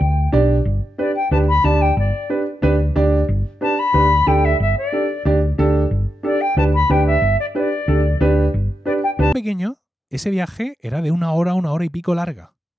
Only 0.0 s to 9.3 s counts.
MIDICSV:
0, 0, Header, 1, 4, 480
1, 0, Start_track
1, 0, Key_signature, 1, "major"
1, 0, Tempo, 328048
1, 963, Time_signature, 4, 2, 24, 8
1, 13644, End_track
2, 0, Start_track
2, 0, Title_t, "Flute"
2, 0, Program_c, 0, 73
2, 0, Note_on_c, 0, 79, 79
2, 431, Note_off_c, 0, 79, 0
2, 1453, Note_on_c, 0, 74, 71
2, 1668, Note_off_c, 0, 74, 0
2, 1677, Note_on_c, 0, 79, 84
2, 1903, Note_off_c, 0, 79, 0
2, 1920, Note_on_c, 0, 81, 86
2, 2008, Note_off_c, 0, 81, 0
2, 2169, Note_on_c, 0, 83, 95
2, 2401, Note_on_c, 0, 81, 98
2, 2423, Note_off_c, 0, 83, 0
2, 2650, Note_on_c, 0, 79, 89
2, 2672, Note_off_c, 0, 81, 0
2, 2887, Note_off_c, 0, 79, 0
2, 2905, Note_on_c, 0, 74, 62
2, 3342, Note_off_c, 0, 74, 0
2, 5292, Note_on_c, 0, 81, 90
2, 5538, Note_on_c, 0, 83, 99
2, 5560, Note_off_c, 0, 81, 0
2, 6245, Note_on_c, 0, 79, 85
2, 6267, Note_off_c, 0, 83, 0
2, 6502, Note_on_c, 0, 76, 83
2, 6524, Note_off_c, 0, 79, 0
2, 6726, Note_off_c, 0, 76, 0
2, 6734, Note_on_c, 0, 76, 80
2, 6954, Note_off_c, 0, 76, 0
2, 6983, Note_on_c, 0, 74, 78
2, 7645, Note_off_c, 0, 74, 0
2, 9133, Note_on_c, 0, 74, 82
2, 9373, Note_on_c, 0, 79, 96
2, 9395, Note_off_c, 0, 74, 0
2, 9610, Note_off_c, 0, 79, 0
2, 9617, Note_on_c, 0, 81, 91
2, 9705, Note_off_c, 0, 81, 0
2, 9863, Note_on_c, 0, 83, 88
2, 10100, Note_on_c, 0, 79, 90
2, 10122, Note_off_c, 0, 83, 0
2, 10322, Note_off_c, 0, 79, 0
2, 10331, Note_on_c, 0, 76, 93
2, 10775, Note_off_c, 0, 76, 0
2, 10817, Note_on_c, 0, 74, 81
2, 10905, Note_off_c, 0, 74, 0
2, 11055, Note_on_c, 0, 74, 74
2, 12192, Note_off_c, 0, 74, 0
2, 12963, Note_on_c, 0, 74, 87
2, 13051, Note_off_c, 0, 74, 0
2, 13217, Note_on_c, 0, 79, 89
2, 13304, Note_off_c, 0, 79, 0
2, 13457, Note_on_c, 0, 81, 102
2, 13644, Note_off_c, 0, 81, 0
2, 13644, End_track
3, 0, Start_track
3, 0, Title_t, "Upright piano"
3, 0, Program_c, 1, 0
3, 475, Note_on_c, 1, 62, 83
3, 480, Note_on_c, 1, 67, 77
3, 489, Note_on_c, 1, 74, 91
3, 815, Note_off_c, 1, 62, 0
3, 818, Note_off_c, 1, 67, 0
3, 822, Note_off_c, 1, 74, 0
3, 1439, Note_on_c, 1, 62, 57
3, 1443, Note_on_c, 1, 67, 58
3, 1450, Note_on_c, 1, 71, 69
3, 1609, Note_off_c, 1, 62, 0
3, 1611, Note_off_c, 1, 67, 0
3, 1615, Note_off_c, 1, 71, 0
3, 1920, Note_on_c, 1, 62, 65
3, 1928, Note_on_c, 1, 67, 64
3, 1930, Note_on_c, 1, 71, 69
3, 2090, Note_off_c, 1, 62, 0
3, 2094, Note_off_c, 1, 67, 0
3, 2095, Note_off_c, 1, 71, 0
3, 2397, Note_on_c, 1, 62, 69
3, 2407, Note_on_c, 1, 67, 61
3, 2412, Note_on_c, 1, 74, 69
3, 2736, Note_off_c, 1, 62, 0
3, 2742, Note_off_c, 1, 67, 0
3, 2744, Note_off_c, 1, 74, 0
3, 3359, Note_on_c, 1, 62, 62
3, 3364, Note_on_c, 1, 67, 52
3, 3369, Note_on_c, 1, 71, 68
3, 3530, Note_off_c, 1, 62, 0
3, 3532, Note_off_c, 1, 67, 0
3, 3535, Note_off_c, 1, 71, 0
3, 3838, Note_on_c, 1, 62, 84
3, 3845, Note_on_c, 1, 67, 72
3, 3851, Note_on_c, 1, 71, 96
3, 4009, Note_off_c, 1, 62, 0
3, 4013, Note_off_c, 1, 67, 0
3, 4016, Note_off_c, 1, 71, 0
3, 4325, Note_on_c, 1, 67, 74
3, 4326, Note_on_c, 1, 62, 85
3, 4334, Note_on_c, 1, 74, 94
3, 4661, Note_off_c, 1, 62, 0
3, 4661, Note_off_c, 1, 67, 0
3, 4666, Note_off_c, 1, 74, 0
3, 5281, Note_on_c, 1, 62, 65
3, 5289, Note_on_c, 1, 67, 61
3, 5293, Note_on_c, 1, 71, 65
3, 5451, Note_off_c, 1, 62, 0
3, 5455, Note_off_c, 1, 67, 0
3, 5457, Note_off_c, 1, 71, 0
3, 5755, Note_on_c, 1, 62, 66
3, 5758, Note_on_c, 1, 67, 66
3, 5768, Note_on_c, 1, 71, 71
3, 5929, Note_off_c, 1, 62, 0
3, 5930, Note_off_c, 1, 67, 0
3, 5935, Note_off_c, 1, 71, 0
3, 6239, Note_on_c, 1, 62, 66
3, 6246, Note_on_c, 1, 67, 69
3, 6251, Note_on_c, 1, 69, 81
3, 6579, Note_off_c, 1, 62, 0
3, 6582, Note_off_c, 1, 67, 0
3, 6585, Note_off_c, 1, 69, 0
3, 7204, Note_on_c, 1, 62, 62
3, 7212, Note_on_c, 1, 67, 59
3, 7216, Note_on_c, 1, 69, 63
3, 7373, Note_off_c, 1, 62, 0
3, 7377, Note_off_c, 1, 67, 0
3, 7379, Note_off_c, 1, 69, 0
3, 7686, Note_on_c, 1, 62, 76
3, 7699, Note_on_c, 1, 67, 75
3, 7700, Note_on_c, 1, 74, 88
3, 7854, Note_off_c, 1, 62, 0
3, 7861, Note_off_c, 1, 67, 0
3, 7861, Note_off_c, 1, 74, 0
3, 8169, Note_on_c, 1, 62, 74
3, 8174, Note_on_c, 1, 67, 71
3, 8182, Note_on_c, 1, 69, 93
3, 8504, Note_off_c, 1, 62, 0
3, 8507, Note_off_c, 1, 67, 0
3, 8510, Note_off_c, 1, 69, 0
3, 9120, Note_on_c, 1, 62, 63
3, 9133, Note_on_c, 1, 67, 59
3, 9137, Note_on_c, 1, 69, 71
3, 9291, Note_off_c, 1, 62, 0
3, 9298, Note_off_c, 1, 67, 0
3, 9300, Note_off_c, 1, 69, 0
3, 9612, Note_on_c, 1, 62, 68
3, 9615, Note_on_c, 1, 67, 57
3, 9622, Note_on_c, 1, 71, 73
3, 9777, Note_off_c, 1, 62, 0
3, 9779, Note_off_c, 1, 67, 0
3, 9782, Note_off_c, 1, 71, 0
3, 10090, Note_on_c, 1, 62, 71
3, 10095, Note_on_c, 1, 67, 66
3, 10101, Note_on_c, 1, 71, 70
3, 10424, Note_off_c, 1, 62, 0
3, 10427, Note_off_c, 1, 67, 0
3, 10430, Note_off_c, 1, 71, 0
3, 11044, Note_on_c, 1, 62, 60
3, 11051, Note_on_c, 1, 67, 63
3, 11059, Note_on_c, 1, 71, 70
3, 11213, Note_off_c, 1, 62, 0
3, 11217, Note_off_c, 1, 67, 0
3, 11221, Note_off_c, 1, 71, 0
3, 11527, Note_on_c, 1, 62, 66
3, 11532, Note_on_c, 1, 67, 59
3, 11539, Note_on_c, 1, 69, 76
3, 11695, Note_off_c, 1, 62, 0
3, 11697, Note_off_c, 1, 67, 0
3, 11700, Note_off_c, 1, 69, 0
3, 12006, Note_on_c, 1, 62, 79
3, 12013, Note_on_c, 1, 67, 84
3, 12019, Note_on_c, 1, 71, 86
3, 12342, Note_off_c, 1, 62, 0
3, 12345, Note_off_c, 1, 67, 0
3, 12348, Note_off_c, 1, 71, 0
3, 12956, Note_on_c, 1, 62, 62
3, 12966, Note_on_c, 1, 67, 59
3, 12969, Note_on_c, 1, 71, 68
3, 13129, Note_off_c, 1, 62, 0
3, 13134, Note_off_c, 1, 67, 0
3, 13136, Note_off_c, 1, 71, 0
3, 13445, Note_on_c, 1, 62, 72
3, 13446, Note_on_c, 1, 67, 61
3, 13457, Note_on_c, 1, 71, 75
3, 13613, Note_off_c, 1, 62, 0
3, 13614, Note_off_c, 1, 67, 0
3, 13619, Note_off_c, 1, 71, 0
3, 13644, End_track
4, 0, Start_track
4, 0, Title_t, "Fingered electric bass"
4, 0, Program_c, 2, 33
4, 9, Note_on_c, 2, 38, 88
4, 391, Note_off_c, 2, 38, 0
4, 486, Note_on_c, 2, 35, 86
4, 869, Note_off_c, 2, 35, 0
4, 957, Note_on_c, 2, 31, 90
4, 1152, Note_off_c, 2, 31, 0
4, 1920, Note_on_c, 2, 38, 84
4, 2306, Note_off_c, 2, 38, 0
4, 2402, Note_on_c, 2, 38, 83
4, 2787, Note_off_c, 2, 38, 0
4, 2881, Note_on_c, 2, 31, 94
4, 3074, Note_off_c, 2, 31, 0
4, 3852, Note_on_c, 2, 38, 84
4, 4233, Note_off_c, 2, 38, 0
4, 4331, Note_on_c, 2, 38, 86
4, 4713, Note_off_c, 2, 38, 0
4, 4807, Note_on_c, 2, 31, 93
4, 4998, Note_off_c, 2, 31, 0
4, 5767, Note_on_c, 2, 38, 89
4, 6150, Note_off_c, 2, 38, 0
4, 6250, Note_on_c, 2, 38, 77
4, 6633, Note_off_c, 2, 38, 0
4, 6732, Note_on_c, 2, 31, 89
4, 6922, Note_off_c, 2, 31, 0
4, 7689, Note_on_c, 2, 38, 77
4, 8072, Note_off_c, 2, 38, 0
4, 8176, Note_on_c, 2, 38, 83
4, 8556, Note_off_c, 2, 38, 0
4, 8647, Note_on_c, 2, 31, 76
4, 8839, Note_off_c, 2, 31, 0
4, 9608, Note_on_c, 2, 38, 83
4, 9991, Note_off_c, 2, 38, 0
4, 10092, Note_on_c, 2, 38, 87
4, 10474, Note_off_c, 2, 38, 0
4, 10560, Note_on_c, 2, 31, 88
4, 10755, Note_off_c, 2, 31, 0
4, 11529, Note_on_c, 2, 38, 90
4, 11912, Note_off_c, 2, 38, 0
4, 12005, Note_on_c, 2, 38, 88
4, 12390, Note_off_c, 2, 38, 0
4, 12496, Note_on_c, 2, 31, 81
4, 12684, Note_off_c, 2, 31, 0
4, 13446, Note_on_c, 2, 38, 92
4, 13644, Note_off_c, 2, 38, 0
4, 13644, End_track
0, 0, End_of_file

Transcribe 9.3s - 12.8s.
pequeño, ese viaje era de una hora, una hora y pico larga.